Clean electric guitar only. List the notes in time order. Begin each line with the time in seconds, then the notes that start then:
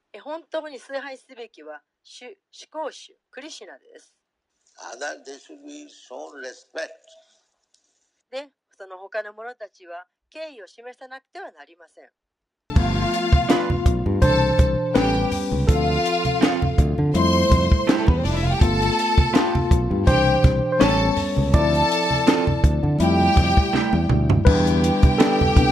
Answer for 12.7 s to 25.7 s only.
13.49 D4 F4 B4
14.95 C#4 G4 A4
16.41 C4 F4 A4
17.87 A3 E4 G4
19.33 B3 F4 G4
20.81 C#4 G4 A4
22.27 C4 F4 A4
23.73 A3 E4 G4
25.19 B3 D4 G4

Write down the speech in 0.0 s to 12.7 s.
本当に崇拝すべきは主、思考主、クリシナです。Other, they should be shown respect. で、その他の者たちは敬意を示さなくてはなりません。